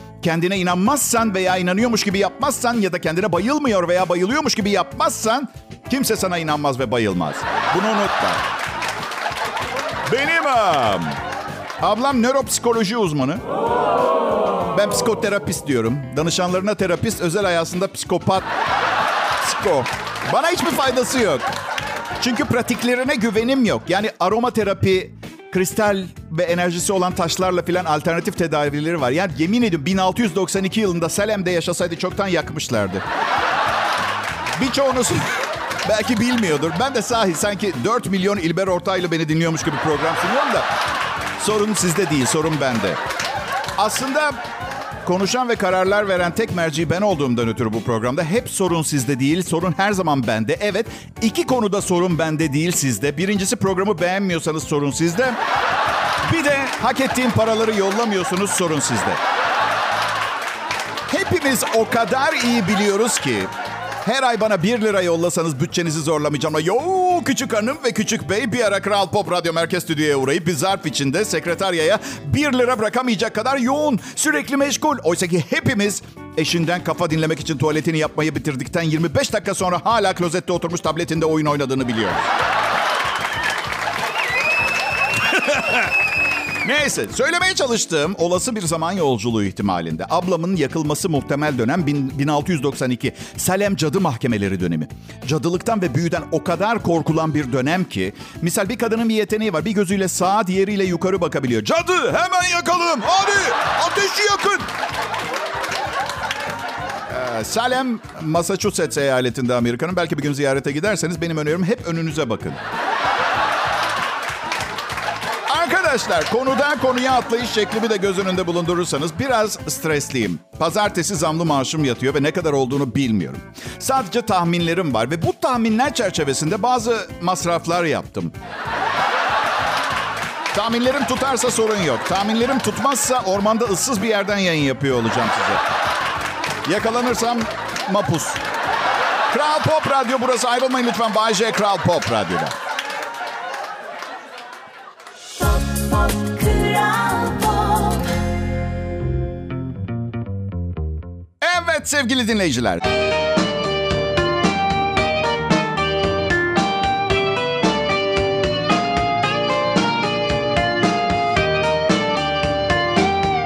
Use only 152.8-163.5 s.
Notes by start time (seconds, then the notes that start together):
152.83 D#2 D3 D#3 G3 A#3 D4 G4 D#5, kick, crash
153.10 A#3 D4 G4 A#4, snare, closed hi-hat
153.37 A#1 D#3 A#3 D4 G4 A4 D5, snare, closed hi-hat
153.64 D2 A#3 D4 G4 D5, closed hi-hat
153.90 D2 D#3 A#3 D4 G4, kick, closed hi-hat
154.16 D#2 A#3 D4 F4 G4, kick, closed hi-hat
154.42 F2 D#3 A#3 D4 G4 G5, snare, closed hi-hat
154.70 D#2 A#3 D4, kick, closed hi-hat
154.95 D#2 D#3 A#3 D4 D#4 G4 D#5, kick, closed hi-hat
155.21 A#3 D4 G4 A#4, snare, closed hi-hat
155.25 D5
155.37 D#2
155.48 D#3 A#3 D4 G4 A4, snare, closed hi-hat
155.52 D#5
155.74 D#2 A#3 D4 G4, closed hi-hat
155.78 D5
156.01 F2 D#3 A#3 D4 G4, kick, closed hi-hat
156.28 D#2 A#3 D4 F4 G4, kick, closed hi-hat
156.55 D#3 A#3 D4 G4 G5, snare, closed hi-hat
156.82 A#3 D4 G4, kick, closed hi-hat
157.08 G1 D3 G3 B3 D4 F#4 G4 E5, kick, closed hi-hat
157.35 B3 D4 F#4 B4, closed hi-hat
157.61 D2 G3 B3 D4 F#4 A4 D5, snare, closed hi-hat
157.88 G1 D4 F#4 G4 D5, closed hi-hat
158.15 G1 G3 B3 D4 F#4, kick, closed hi-hat
158.42 A1 B3 D4 F#4, kick, closed hi-hat
158.69 B1 G3 B3 D4 F#4 G#4 F5, snare, closed hi-hat
158.96 A#1 D3 F3 A#3 D4 G#4, kick, closed hi-hat
159.22 A#1 A#2 D3 F3 A#3 D4 G#4 D5, closed hi-hat
159.49 F3 A#3 D4 G#4 C5, snare, closed hi-hat
159.64 A#1
159.75 A#2 D3 F3 A#3 D4 G#4 A#4, snare, closed hi-hat
160.02 A#1 F3 A#3 D4 G#4 D5, closed hi-hat
160.28 C2 F3 A#3 D4 G#4, kick, closed hi-hat
160.55 A#1 F3 A#3 D4 F4 G#4, kick, closed hi-hat
160.82 A#2 D3 F3 A#3 D4 G#4 F5, snare, closed hi-hat
161.09 F3 A#3 D4 G#4, kick, open hi-hat
161.36 D#2 D3 D#3 G3 A#3 D4 G4 D#5, kick, closed hi-hat
161.63 A#3 D4 G4 A#4, snare, closed hi-hat
161.89 A#1 D#3 G3 A#3 D4 G4 A4 D5, snare, closed hi-hat
162.16 D2 A#3 D4 G4 D5, closed hi-hat
162.42 D2 G3 A#3 D4 G4, kick, closed hi-hat
162.69 D#2 A#3 D4 F4 G4, kick, closed hi-hat
162.96 F2 D#3 G3 A#3 D4 G4 G5, snare, closed hi-hat
163.22 D#2 A#3 D4 G4, kick, closed hi-hat
163.40 F5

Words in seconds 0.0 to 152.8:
Kendine inanmazsan veya inanıyormuş gibi yapmazsan ya da kendine bayılmıyor veya bayılıyormuş gibi yapmazsan kimse sana inanmaz ve bayılmaz. Bunu unutma. Benim am. Ablam nöropsikoloji uzmanı. Ben psikoterapist diyorum. Danışanlarına terapist, özel hayatında psikopat. Psiko. Bana hiçbir faydası yok. Çünkü pratiklerine güvenim yok. Yani aromaterapi, kristal ve enerjisi olan taşlarla filan alternatif tedavileri var. Yani yemin ediyorum 1692 yılında Salem'de yaşasaydı çoktan yakmışlardı. Birçoğunuz belki bilmiyordur. Ben de sahi sanki 4 milyon İlber Ortaylı beni dinliyormuş gibi program sunuyorum da. Sorun sizde değil, sorun bende. Aslında konuşan ve kararlar veren tek merci ben olduğumdan ötürü bu programda hep sorun sizde değil, sorun her zaman bende. Evet, iki konuda sorun bende değil sizde. Birincisi programı beğenmiyorsanız sorun sizde. Bir de hak ettiğim paraları yollamıyorsunuz sorun sizde. Hepimiz o kadar iyi biliyoruz ki her ay bana 1 lira yollasanız bütçenizi zorlamayacağım. Ama yo küçük hanım ve küçük bey bir ara Kral Pop Radyo Merkez Stüdyo'ya uğrayıp bir zarf içinde sekreteryaya 1 lira bırakamayacak kadar yoğun, sürekli meşgul. Oysa ki hepimiz eşinden kafa dinlemek için tuvaletini yapmayı bitirdikten 25 dakika sonra hala klozette oturmuş tabletinde oyun oynadığını biliyoruz. Neyse, söylemeye çalıştığım olası bir zaman yolculuğu ihtimalinde. Ablamın yakılması muhtemel dönem 1692. Salem Cadı Mahkemeleri dönemi. Cadılıktan ve büyüden o kadar korkulan bir dönem ki... Misal bir kadının bir yeteneği var. Bir gözüyle sağa, diğeriyle yukarı bakabiliyor. Cadı hemen yakalım. Hadi ateşi yakın. Ee, Salem, Massachusetts eyaletinde Amerika'nın. Belki bir gün ziyarete giderseniz benim önerim hep önünüze bakın. Arkadaşlar konudan konuya atlayış şeklimi de göz önünde bulundurursanız biraz stresliyim. Pazartesi zamlı maaşım yatıyor ve ne kadar olduğunu bilmiyorum. Sadece tahminlerim var ve bu tahminler çerçevesinde bazı masraflar yaptım. Tahminlerim tutarsa sorun yok. Tahminlerim tutmazsa ormanda ıssız bir yerden yayın yapıyor olacağım size. Yakalanırsam mapus. Kral Pop Radyo burası ayrılmayın lütfen. Bay J Kral Pop Radyo'da. Evet sevgili dinleyiciler.